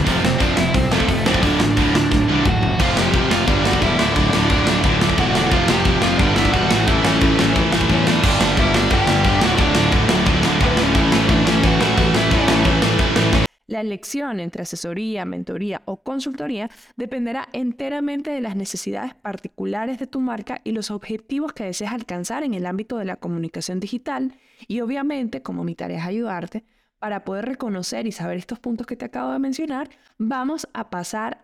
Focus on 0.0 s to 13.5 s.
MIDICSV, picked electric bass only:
0, 0, Header, 1, 2, 480
1, 0, Start_track
1, 0, Tempo, 339751
1, 97, Time_signature, 4, 2, 24, 8
1, 19013, End_track
2, 0, Start_track
2, 0, Title_t, "Picked electric bass"
2, 0, Program_c, 0, 34
2, 96, Note_on_c, 0, 29, 88
2, 249, Note_off_c, 0, 29, 0
2, 337, Note_on_c, 0, 29, 94
2, 489, Note_off_c, 0, 29, 0
2, 572, Note_on_c, 0, 29, 93
2, 726, Note_off_c, 0, 29, 0
2, 830, Note_on_c, 0, 29, 96
2, 979, Note_off_c, 0, 29, 0
2, 1049, Note_on_c, 0, 36, 96
2, 1205, Note_off_c, 0, 36, 0
2, 1287, Note_on_c, 0, 29, 89
2, 1443, Note_off_c, 0, 29, 0
2, 1529, Note_on_c, 0, 29, 93
2, 1773, Note_off_c, 0, 29, 0
2, 1773, Note_on_c, 0, 26, 77
2, 1928, Note_off_c, 0, 26, 0
2, 2015, Note_on_c, 0, 26, 92
2, 2169, Note_off_c, 0, 26, 0
2, 2250, Note_on_c, 0, 33, 98
2, 2406, Note_off_c, 0, 33, 0
2, 2502, Note_on_c, 0, 26, 92
2, 2654, Note_off_c, 0, 26, 0
2, 2754, Note_on_c, 0, 38, 100
2, 2903, Note_off_c, 0, 38, 0
2, 2991, Note_on_c, 0, 26, 92
2, 3141, Note_off_c, 0, 26, 0
2, 3240, Note_on_c, 0, 36, 82
2, 3387, Note_off_c, 0, 36, 0
2, 3464, Note_on_c, 0, 26, 94
2, 3616, Note_off_c, 0, 26, 0
2, 3718, Note_on_c, 0, 30, 83
2, 3866, Note_off_c, 0, 30, 0
2, 3956, Note_on_c, 0, 29, 84
2, 4153, Note_off_c, 0, 29, 0
2, 4187, Note_on_c, 0, 29, 99
2, 4387, Note_off_c, 0, 29, 0
2, 4427, Note_on_c, 0, 29, 100
2, 4628, Note_off_c, 0, 29, 0
2, 4670, Note_on_c, 0, 29, 91
2, 4870, Note_off_c, 0, 29, 0
2, 4915, Note_on_c, 0, 31, 90
2, 5314, Note_off_c, 0, 31, 0
2, 5401, Note_on_c, 0, 28, 93
2, 5597, Note_off_c, 0, 28, 0
2, 5623, Note_on_c, 0, 26, 84
2, 5826, Note_off_c, 0, 26, 0
2, 5880, Note_on_c, 0, 26, 83
2, 6076, Note_off_c, 0, 26, 0
2, 6105, Note_on_c, 0, 26, 88
2, 6307, Note_off_c, 0, 26, 0
2, 6357, Note_on_c, 0, 26, 107
2, 6555, Note_off_c, 0, 26, 0
2, 6579, Note_on_c, 0, 26, 93
2, 6785, Note_off_c, 0, 26, 0
2, 6828, Note_on_c, 0, 26, 100
2, 7230, Note_off_c, 0, 26, 0
2, 7312, Note_on_c, 0, 28, 97
2, 7790, Note_off_c, 0, 28, 0
2, 7790, Note_on_c, 0, 29, 94
2, 7991, Note_off_c, 0, 29, 0
2, 8040, Note_on_c, 0, 29, 96
2, 8237, Note_off_c, 0, 29, 0
2, 8267, Note_on_c, 0, 29, 110
2, 8470, Note_off_c, 0, 29, 0
2, 8522, Note_on_c, 0, 29, 91
2, 8719, Note_off_c, 0, 29, 0
2, 8747, Note_on_c, 0, 31, 101
2, 9151, Note_off_c, 0, 31, 0
2, 9237, Note_on_c, 0, 28, 105
2, 9436, Note_off_c, 0, 28, 0
2, 9483, Note_on_c, 0, 33, 92
2, 9679, Note_off_c, 0, 33, 0
2, 9711, Note_on_c, 0, 33, 88
2, 9912, Note_off_c, 0, 33, 0
2, 9959, Note_on_c, 0, 33, 87
2, 10157, Note_off_c, 0, 33, 0
2, 10190, Note_on_c, 0, 33, 103
2, 10392, Note_off_c, 0, 33, 0
2, 10445, Note_on_c, 0, 33, 93
2, 10640, Note_off_c, 0, 33, 0
2, 10674, Note_on_c, 0, 33, 101
2, 11074, Note_off_c, 0, 33, 0
2, 11154, Note_on_c, 0, 40, 90
2, 11554, Note_off_c, 0, 40, 0
2, 11633, Note_on_c, 0, 31, 96
2, 11846, Note_off_c, 0, 31, 0
2, 11855, Note_on_c, 0, 31, 98
2, 12084, Note_off_c, 0, 31, 0
2, 12117, Note_on_c, 0, 31, 113
2, 12557, Note_off_c, 0, 31, 0
2, 12587, Note_on_c, 0, 31, 96
2, 12810, Note_off_c, 0, 31, 0
2, 12824, Note_on_c, 0, 31, 98
2, 13048, Note_off_c, 0, 31, 0
2, 13068, Note_on_c, 0, 31, 91
2, 13291, Note_off_c, 0, 31, 0
2, 13303, Note_on_c, 0, 26, 82
2, 13528, Note_off_c, 0, 26, 0
2, 13539, Note_on_c, 0, 26, 94
2, 13765, Note_off_c, 0, 26, 0
2, 13778, Note_on_c, 0, 26, 98
2, 14005, Note_off_c, 0, 26, 0
2, 14021, Note_on_c, 0, 26, 107
2, 14238, Note_off_c, 0, 26, 0
2, 14246, Note_on_c, 0, 26, 101
2, 14478, Note_off_c, 0, 26, 0
2, 14499, Note_on_c, 0, 26, 110
2, 14725, Note_off_c, 0, 26, 0
2, 14757, Note_on_c, 0, 26, 91
2, 14974, Note_off_c, 0, 26, 0
2, 14982, Note_on_c, 0, 26, 91
2, 15470, Note_off_c, 0, 26, 0
2, 15470, Note_on_c, 0, 33, 88
2, 15690, Note_off_c, 0, 33, 0
2, 15722, Note_on_c, 0, 33, 95
2, 15936, Note_off_c, 0, 33, 0
2, 15947, Note_on_c, 0, 33, 100
2, 16389, Note_off_c, 0, 33, 0
2, 16438, Note_on_c, 0, 33, 104
2, 16653, Note_off_c, 0, 33, 0
2, 16682, Note_on_c, 0, 33, 99
2, 16896, Note_off_c, 0, 33, 0
2, 16917, Note_on_c, 0, 33, 99
2, 17133, Note_off_c, 0, 33, 0
2, 17164, Note_on_c, 0, 33, 89
2, 17376, Note_off_c, 0, 33, 0
2, 17390, Note_on_c, 0, 33, 91
2, 17609, Note_off_c, 0, 33, 0
2, 17645, Note_on_c, 0, 33, 97
2, 17856, Note_off_c, 0, 33, 0
2, 17872, Note_on_c, 0, 33, 102
2, 18089, Note_off_c, 0, 33, 0
2, 18112, Note_on_c, 0, 33, 96
2, 18329, Note_off_c, 0, 33, 0
2, 18350, Note_on_c, 0, 33, 100
2, 18568, Note_off_c, 0, 33, 0
2, 18590, Note_on_c, 0, 33, 84
2, 18808, Note_off_c, 0, 33, 0
2, 18833, Note_on_c, 0, 33, 88
2, 19013, Note_off_c, 0, 33, 0
2, 19013, End_track
0, 0, End_of_file